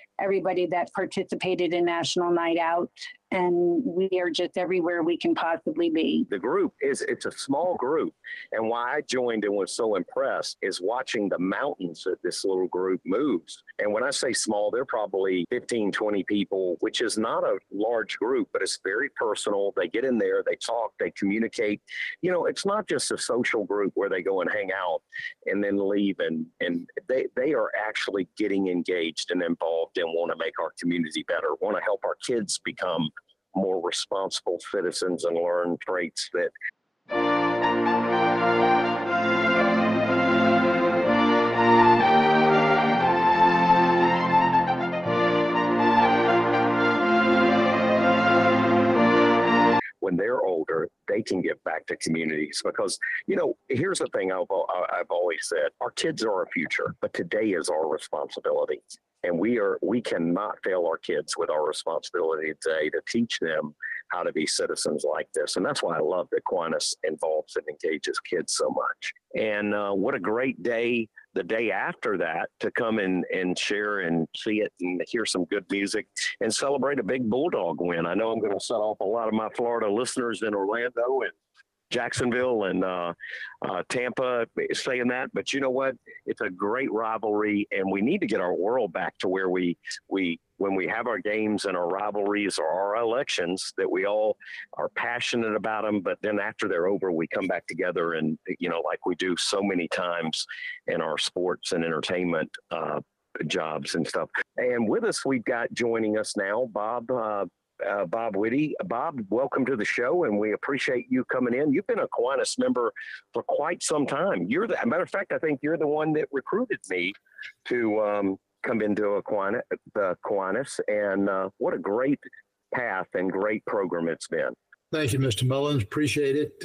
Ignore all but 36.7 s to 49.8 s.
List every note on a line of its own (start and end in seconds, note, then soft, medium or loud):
37.11 39.05 A#1 soft
37.11 39.06 A#2 soft
37.11 37.58 F3 soft
37.11 37.58 D4 soft
37.11 37.58 F4 soft
37.11 37.58 A#4 soft
37.11 37.58 D5 medium
37.61 39.06 F3 soft
37.61 39.07 D4 soft
37.61 39.07 F4 soft
37.61 39.07 A#4 soft
37.61 37.70 A#5 medium
37.86 37.94 A5 medium
38.12 38.35 G5 medium
38.37 38.60 F5 medium
38.60 38.85 G5 medium
38.85 38.93 F5 medium
39.09 41.01 A1 soft
39.09 41.02 A2 medium
39.09 40.05 F3 soft
39.09 40.05 C4 soft
39.09 40.06 F4 soft
39.09 40.05 C5 soft
39.09 39.58 F5 medium
39.58 39.83 D5 medium
39.82 40.07 D#5 medium
40.07 41.03 F3 medium
40.07 41.03 C4 medium
40.07 41.03 F4 soft
40.07 41.03 C5 soft
40.07 40.81 F5 medium
41.04 42.03 A#1 medium
41.04 42.03 A#2 medium
41.04 41.53 A#3 medium
41.04 41.53 D4 medium
41.04 41.53 F4 soft
41.04 41.52 A#4 soft
41.04 41.51 D5 medium
41.53 42.02 A#3 soft
41.53 42.02 D4 soft
41.53 42.02 F4 medium
41.53 42.01 A#4 medium
41.53 41.79 A#5 medium
41.79 42.03 A5 medium
42.02 43.02 D#2 medium
42.02 43.00 A#3 medium
42.02 42.51 D#4 medium
42.02 43.00 G4 medium
42.02 43.00 A#4 medium
42.02 42.52 G5 medium
42.52 43.02 D4 soft
42.52 42.77 F5 medium
42.77 43.02 G5 medium
43.01 44.81 F1 soft
43.01 44.81 F2 medium
43.01 44.81 F3 medium
43.01 44.85 C4 medium
43.01 44.84 F4 soft
43.01 44.84 A4 soft
43.01 44.04 A5 medium
44.03 44.16 A#5 medium
44.16 44.29 C6 medium
44.28 44.41 A5 medium
44.41 44.46 A#5 medium
44.53 44.58 A5 medium
44.67 44.72 G5 soft
44.80 44.85 F5 medium
44.93 44.98 D#5 soft
45.04 46.98 A#1 soft
45.04 46.98 A#2 soft
45.04 45.75 A#2 medium
45.04 45.51 F3 soft
45.04 45.51 D4 soft
45.04 45.51 F4 soft
45.04 45.51 A#4 soft
45.04 45.53 D5 medium
45.54 46.99 F3 soft
45.54 46.99 D4 soft
45.54 46.99 F4 soft
45.54 46.99 A#4 soft
45.54 45.63 A#5 medium
45.79 46.03 A5 medium
46.04 46.29 G5 medium
46.29 46.37 F5 medium
46.53 46.61 G5 medium
46.77 47.01 F5 medium
47.02 48.93 A1 medium
47.02 48.93 A2 medium
47.02 47.98 F3 medium
47.02 47.99 C4 medium
47.02 47.98 F4 medium
47.02 47.98 C5 medium
47.02 47.50 F5 medium
47.51 47.76 D5 medium
47.76 48.00 D#5 medium
48.00 48.95 F3 medium
48.00 48.95 C4 medium
48.00 48.95 F4 medium
48.00 48.95 C5 medium
48.00 48.73 F5 medium
48.96 49.80 A#1 medium
48.96 49.66 A#2 medium
48.96 49.80 A#2 medium
48.96 49.44 A#3 medium
48.96 49.44 D4 medium
48.96 49.44 F4 medium
48.96 49.44 A#4 medium
48.96 49.42 D5 medium
49.45 49.80 A#3 soft
49.45 49.80 D4 soft
49.45 49.80 F4 medium
49.45 49.80 A#4 medium
49.45 49.70 A#5 medium
49.70 49.78 A5 medium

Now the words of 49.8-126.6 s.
when they're older, they can give back to communities. Because, you know, here's the thing I've, I've always said our kids are our future, but today is our responsibility. And we are we cannot fail our kids with our responsibility today to teach them how to be citizens like this. And that's why I love that Kiwanis involves and engages kids so much. And uh, what a great day the day after that to come and, and share and see it and hear some good music and celebrate a big Bulldog win. I know I'm going to set off a lot of my Florida listeners in Orlando and Jacksonville and uh, uh, Tampa saying that. But you know what? It's a great rivalry, and we need to get our world back to where we we when we have our games and our rivalries or our elections that we all are passionate about them but then after they're over we come back together and you know like we do so many times in our sports and entertainment uh, jobs and stuff and with us we've got joining us now bob uh, uh, Bob Whitty. Bob, welcome to the show, and we appreciate you coming in. You've been a Kiwanis member for quite some time. You're the matter of fact, I think you're the one that recruited me to um, come into Kiwanis, the and uh, what a great path and great program it's been. Thank you, Mr. Mullins. Appreciate it.